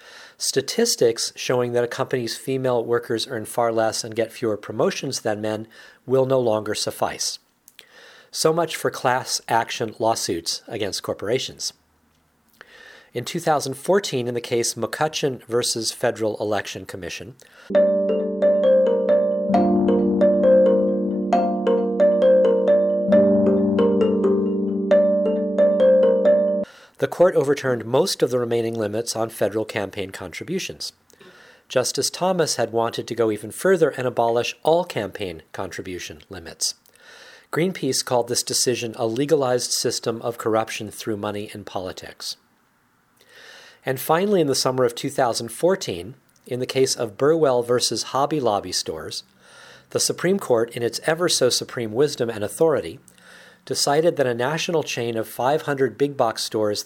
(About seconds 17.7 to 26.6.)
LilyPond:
<<
  \new Staff \with { instrumentName = "Kalimba" } { \time 4/4 \key g \minor \tempo 4 = 134 d''8. a'8. d''8 c''8 bes'8 d''4 | f''8. bes'8. d''8 c''8 bes'4. | f''8. bes'8. d''8 c''8 bes'8 d''4 | d''8. g'8. bes'8 a'8 g'4. |
d''8. a'8. d''8 c''8 bes'8 d''4 | }
  \new Staff \with { instrumentName = "Tine electric piano" } { \time 4/4 \key g \minor <g a d' g'>1 | <g bes d' f'>1~ | <g bes d' f'>1 | <g a d' g'>1~ |
<g a d' g'>1 | }
>>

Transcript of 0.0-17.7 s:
Statistics showing that a company's female workers earn far less and get fewer promotions than men will no longer suffice. So much for class action lawsuits against corporations. In 2014, in the case McCutcheon versus Federal Election Commission,